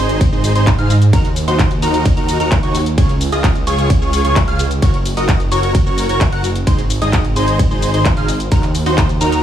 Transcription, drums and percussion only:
0.09 closed hi-hat, shaker
0.21 kick, closed hi-hat, ride, shaker
0.33 shaker
0.44 open hi-hat, shaker
0.56 closed hi-hat, shaker
0.67 kick, clap, closed hi-hat, ride, shaker
0.79 closed hi-hat, shaker
0.90 open hi-hat, shaker
1.02 closed hi-hat, shaker
1.13 kick, closed hi-hat, ride, shaker
1.25 closed hi-hat, shaker
1.36 open hi-hat, shaker
1.48 closed hi-hat, shaker
1.59 kick, clap, closed hi-hat, ride, shaker
1.71 closed hi-hat, shaker
1.82 open hi-hat, shaker
1.94 closed hi-hat, shaker
2.06 kick, closed hi-hat, ride, shaker
2.17 closed hi-hat, shaker
2.29 open hi-hat, shaker
2.40 closed hi-hat, shaker
2.52 kick, clap, closed hi-hat, ride, shaker
2.63 closed hi-hat, shaker
2.75 open hi-hat, shaker
2.86 closed hi-hat, shaker
2.98 kick, closed hi-hat, ride, shaker
3.09 closed hi-hat, shaker
3.21 open hi-hat, shaker
3.32 closed hi-hat, shaker
3.44 kick, clap, closed hi-hat, ride, shaker
3.55 closed hi-hat, shaker
3.67 open hi-hat, shaker
3.79 closed hi-hat, shaker
3.90 kick, closed hi-hat, ride, shaker
4.02 shaker
4.13 open hi-hat, shaker
4.25 closed hi-hat, shaker
4.36 kick, clap, closed hi-hat, ride, shaker
4.48 closed hi-hat, shaker
4.59 open hi-hat, shaker
4.71 closed hi-hat, shaker
4.82 kick, closed hi-hat, ride, shaker
4.94 closed hi-hat, shaker
5.05 open hi-hat, shaker
5.17 closed hi-hat, shaker
5.29 kick, clap, closed hi-hat, ride, shaker
5.40 closed hi-hat, shaker
5.52 open hi-hat, shaker
5.63 closed hi-hat, shaker
5.75 kick, closed hi-hat, ride, shaker
5.87 shaker
5.98 open hi-hat, shaker
6.09 closed hi-hat, shaker
6.21 kick, clap, closed hi-hat, ride, shaker
6.32 closed hi-hat, shaker
6.44 open hi-hat, shaker
6.56 closed hi-hat, shaker
6.67 kick, closed hi-hat, ride, shaker
6.79 closed hi-hat, shaker
6.90 open hi-hat, shaker
7.02 closed hi-hat, shaker
7.13 kick, clap, closed hi-hat, ride, shaker
7.25 closed hi-hat, shaker
7.36 open hi-hat, shaker
7.48 closed hi-hat, shaker
7.59 kick, closed hi-hat, ride, shaker
7.71 shaker
7.82 open hi-hat, shaker
7.94 closed hi-hat, shaker
8.05 kick, clap, closed hi-hat, ride, shaker
8.17 closed hi-hat, shaker
8.28 open hi-hat, shaker
8.40 closed hi-hat, shaker
8.52 kick, closed hi-hat, ride, shaker
8.63 clap, closed hi-hat, shaker
8.75 open hi-hat, shaker
8.86 open hi-hat, shaker
8.98 kick, clap, closed hi-hat, ride, shaker
9.09 closed hi-hat, shaker
9.21 open hi-hat, shaker
9.32 closed hi-hat, shaker

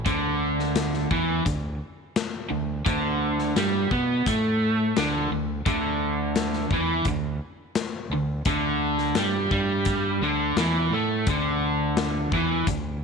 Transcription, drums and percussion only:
0.06 kick, closed hi-hat
0.59 snare
0.76 snare, closed hi-hat
0.94 snare
1.11 kick
1.46 kick, closed hi-hat
2.16 snare, closed hi-hat
2.86 kick, closed hi-hat
3.39 snare
3.56 snare, closed hi-hat
3.91 kick
4.26 kick, closed hi-hat
4.96 snare, closed hi-hat
5.66 kick, closed hi-hat
6.36 snare, closed hi-hat
6.54 snare
6.71 kick
7.05 kick, closed hi-hat
7.75 snare, closed hi-hat
8.45 kick, closed hi-hat
8.98 snare
9.15 snare, closed hi-hat
9.51 kick
9.85 kick, closed hi-hat
10.57 snare, closed hi-hat
11.27 kick, closed hi-hat
11.97 snare, closed hi-hat
12.32 kick
12.67 kick, closed hi-hat

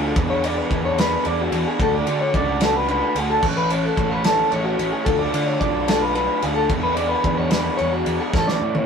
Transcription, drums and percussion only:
0.16 kick, ride
0.44 ride
0.71 kick, ride
0.98 snare, ride
1.25 ride
1.52 ride
1.80 kick, ride
2.07 ride
2.34 kick, ride
2.61 snare, ride
2.88 ride
3.16 ride
3.43 kick, crash
3.70 ride
3.97 kick, ride
4.24 snare, ride
4.52 ride
4.79 ride
5.06 kick, ride
5.34 ride
5.61 kick, ride
5.88 snare, ride
6.15 ride
6.42 ride
6.70 kick, ride
6.97 ride
7.24 kick, ride
7.51 snare, ride
7.79 ride
8.06 ride
8.34 kick, snare
8.48 snare
8.75 high tom

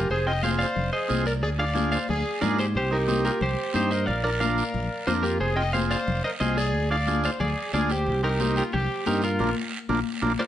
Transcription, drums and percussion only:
0.10 long guiro
0.43 high conga, short guiro
0.60 short guiro
0.76 low conga, long guiro
1.10 high conga, short guiro
1.26 short guiro
1.43 long guiro
1.75 high conga, short guiro
1.92 short guiro
2.08 low conga, long guiro
2.42 high conga, low conga, short guiro
2.59 short guiro
2.75 long guiro
3.08 high conga, short guiro
3.25 short guiro
3.41 low conga, long guiro
3.74 high conga, short guiro
3.91 short guiro
4.08 long guiro
4.40 high conga, short guiro
4.58 short guiro
4.74 low conga, long guiro
5.07 high conga, short guiro
5.24 short guiro
5.41 long guiro
5.74 high conga, short guiro
5.91 short guiro
6.07 low conga, long guiro
6.41 high conga, short guiro
6.58 short guiro
6.75 long guiro
7.07 high conga, short guiro
7.24 short guiro
7.40 low conga, long guiro
7.74 high conga, short guiro
7.90 short guiro
8.06 long guiro
8.40 high conga, short guiro
8.56 short guiro
8.72 low conga, long guiro
9.06 high conga, short guiro
9.22 short guiro
9.39 high conga, long guiro
9.89 high conga, long guiro
10.22 high conga, long guiro

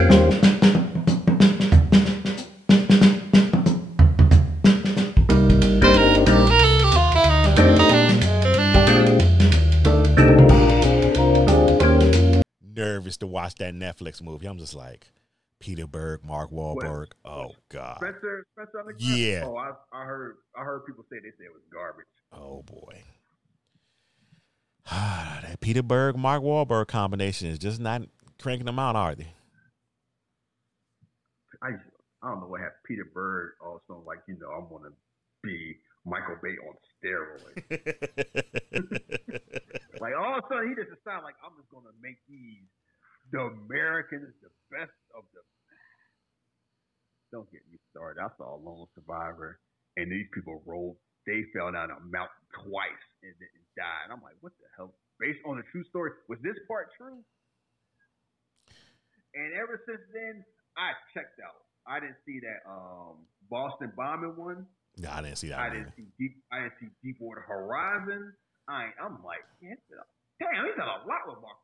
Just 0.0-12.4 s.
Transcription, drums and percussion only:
0.10 snare
0.30 snare
0.42 snare, hi-hat pedal
0.62 snare
0.75 high tom
0.95 high tom
1.07 hi-hat pedal, high tom
1.28 high tom
1.40 snare
1.60 snare
1.72 floor tom, hi-hat pedal
1.92 snare
2.05 snare
2.25 snare
2.37 hi-hat pedal
2.69 snare
2.90 snare
3.01 snare, hi-hat pedal
3.33 snare
3.53 high tom
3.66 hi-hat pedal, high tom
3.99 floor tom
4.19 floor tom
4.31 floor tom, hi-hat pedal
4.64 snare
4.84 snare
4.96 snare, hi-hat pedal
5.17 kick
5.30 ride
5.50 kick, ride
5.62 hi-hat pedal, ride
5.82 kick, ride
5.94 ride
6.15 ride
6.26 hi-hat pedal, ride
6.47 ride
6.59 ride
6.79 ride
6.92 hi-hat pedal, ride
7.12 ride
7.24 ride
7.44 snare, ride
7.56 hi-hat pedal, ride
7.76 ride
7.89 ride
8.09 snare, ride
8.21 hi-hat pedal, ride
8.42 ride
8.54 ride
8.74 kick, ride
8.87 hi-hat pedal, ride
9.06 ride
9.20 ride
9.40 snare, ride
9.52 hi-hat pedal, ride
9.72 ride
9.85 ride
10.04 ride
10.17 hi-hat pedal, mid tom
10.28 mid tom
10.39 mid tom
10.49 kick, crash
10.69 ride
10.82 hi-hat pedal, ride
11.02 ride
11.15 ride
11.35 ride
11.48 hi-hat pedal, ride
11.68 ride
11.80 ride
12.00 snare, ride
12.13 hi-hat pedal, ride
12.33 ride

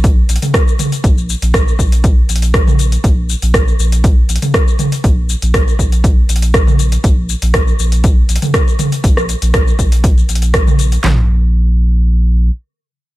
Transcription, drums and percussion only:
0.04 kick, closed hi-hat, shaker
0.29 closed hi-hat, shaker
0.36 closed hi-hat
0.42 closed hi-hat, mid tom, shaker
0.54 kick, cross-stick, closed hi-hat, shaker
0.68 shaker
0.79 closed hi-hat, mid tom, shaker
0.92 closed hi-hat, shaker
1.04 kick, closed hi-hat, shaker
1.18 shaker
1.30 shaker
1.42 closed hi-hat, shaker
1.54 kick, cross-stick, closed hi-hat, shaker
1.68 shaker
1.79 kick, shaker
1.92 closed hi-hat, shaker
2.04 kick, closed hi-hat, shaker
2.29 closed hi-hat, shaker
2.36 closed hi-hat
2.42 closed hi-hat, shaker
2.54 kick, cross-stick, closed hi-hat, shaker
2.67 mid tom, shaker
2.79 closed hi-hat, shaker
2.92 closed hi-hat, shaker
3.04 kick, closed hi-hat, shaker
3.30 shaker
3.42 closed hi-hat, shaker
3.54 kick, cross-stick, closed hi-hat, shaker
3.68 shaker
3.80 shaker
3.92 closed hi-hat, shaker
4.04 kick, closed hi-hat, shaker
4.29 closed hi-hat, shaker
4.36 closed hi-hat
4.42 closed hi-hat, mid tom, shaker
4.54 kick, cross-stick, closed hi-hat, shaker
4.68 shaker
4.79 closed hi-hat, mid tom, shaker
4.92 closed hi-hat, shaker
5.04 kick, closed hi-hat, shaker
5.30 shaker
5.42 closed hi-hat, shaker
5.54 kick, cross-stick, closed hi-hat, shaker
5.68 shaker
5.79 kick, shaker
5.92 closed hi-hat, shaker
6.04 kick, closed hi-hat, shaker
6.29 closed hi-hat, shaker
6.36 closed hi-hat
6.42 closed hi-hat, shaker
6.54 kick, cross-stick, closed hi-hat, shaker
6.67 mid tom, shaker
6.79 closed hi-hat, shaker
6.92 closed hi-hat, shaker
7.04 kick, closed hi-hat, shaker
7.29 shaker
7.42 closed hi-hat, shaker
7.54 kick, cross-stick, closed hi-hat, shaker
7.68 shaker
7.79 shaker
7.92 closed hi-hat, shaker
8.04 kick, closed hi-hat, shaker
8.29 closed hi-hat, shaker
8.36 closed hi-hat
8.42 closed hi-hat, mid tom, shaker
8.54 kick, cross-stick, closed hi-hat, shaker
8.68 shaker
8.79 closed hi-hat, mid tom, shaker
8.92 closed hi-hat, shaker
9.04 kick, closed hi-hat, shaker
9.17 cross-stick, shaker
9.29 closed hi-hat, shaker
9.42 closed hi-hat, shaker
9.54 kick, cross-stick, closed hi-hat, shaker
9.68 shaker
9.79 kick, closed hi-hat, shaker
9.92 closed hi-hat, shaker
10.04 kick, closed hi-hat, shaker
10.18 shaker
10.29 closed hi-hat, shaker
10.35 closed hi-hat
10.42 closed hi-hat, shaker
10.54 kick, cross-stick, closed hi-hat, shaker
10.67 mid tom, shaker
10.79 closed hi-hat, shaker
10.92 closed hi-hat, shaker
11.04 snare, clap, floor tom

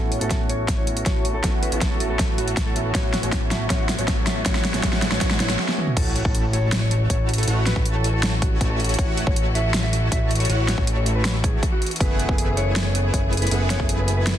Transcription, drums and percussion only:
0.12 closed hi-hat
0.21 closed hi-hat
0.31 kick, snare, closed hi-hat
0.49 closed hi-hat
0.68 kick, snare, closed hi-hat
0.87 closed hi-hat
0.97 closed hi-hat
1.06 kick, snare, closed hi-hat
1.25 closed hi-hat
1.44 kick, snare, closed hi-hat
1.63 closed hi-hat
1.72 closed hi-hat
1.81 kick, snare, closed hi-hat
2.00 closed hi-hat
2.19 kick, snare, closed hi-hat
2.38 closed hi-hat
2.48 closed hi-hat
2.57 kick, snare, closed hi-hat
2.76 closed hi-hat
2.95 kick, snare, closed hi-hat
3.14 snare, closed hi-hat
3.23 closed hi-hat
3.32 kick, snare, closed hi-hat
3.51 snare, closed hi-hat
3.70 kick, snare, closed hi-hat
3.89 snare, closed hi-hat
3.99 closed hi-hat
4.08 kick, snare, closed hi-hat
4.27 snare, closed hi-hat
4.46 kick, snare, closed hi-hat
4.55 snare
4.65 snare, closed hi-hat
4.74 snare, closed hi-hat
4.83 kick, snare, closed hi-hat
4.93 snare
5.02 snare, closed hi-hat
5.12 snare
5.21 kick, snare, closed hi-hat
5.31 snare
5.40 snare, closed hi-hat
5.50 snare, closed hi-hat
5.59 snare
5.68 snare
5.78 mid tom
5.87 mid tom
5.97 kick, closed hi-hat, crash
6.16 closed hi-hat
6.25 kick
6.35 closed hi-hat
6.53 closed hi-hat
6.72 snare, closed hi-hat
6.91 closed hi-hat
7.10 kick, closed hi-hat
7.29 closed hi-hat
7.34 closed hi-hat
7.38 closed hi-hat
7.43 closed hi-hat
7.48 closed hi-hat
7.67 snare, closed hi-hat
7.76 kick
7.85 closed hi-hat
8.04 closed hi-hat
8.23 snare, closed hi-hat
8.42 kick, closed hi-hat
8.61 kick, closed hi-hat
8.80 closed hi-hat
8.84 closed hi-hat
8.89 closed hi-hat
8.94 closed hi-hat
8.99 kick, closed hi-hat
9.17 closed hi-hat
9.27 kick
9.36 closed hi-hat
9.55 closed hi-hat
9.74 snare, closed hi-hat
9.93 closed hi-hat
10.12 kick, closed hi-hat
10.31 closed hi-hat
10.35 closed hi-hat
10.40 closed hi-hat
10.45 closed hi-hat
10.50 closed hi-hat
10.68 snare, closed hi-hat
10.78 kick
10.87 closed hi-hat
11.06 closed hi-hat
11.25 snare, closed hi-hat
11.44 kick, closed hi-hat
11.63 kick, closed hi-hat
11.82 closed hi-hat
11.86 closed hi-hat
11.91 closed hi-hat
11.96 closed hi-hat
12.00 kick, closed hi-hat
12.19 closed hi-hat
12.29 kick
12.38 closed hi-hat
12.57 closed hi-hat
12.76 snare, closed hi-hat
12.95 closed hi-hat
13.14 kick, closed hi-hat
13.33 closed hi-hat
13.37 closed hi-hat
13.42 closed hi-hat
13.47 closed hi-hat
13.51 closed hi-hat
13.70 snare, closed hi-hat
13.80 kick
13.89 closed hi-hat
14.08 closed hi-hat
14.27 snare, closed hi-hat

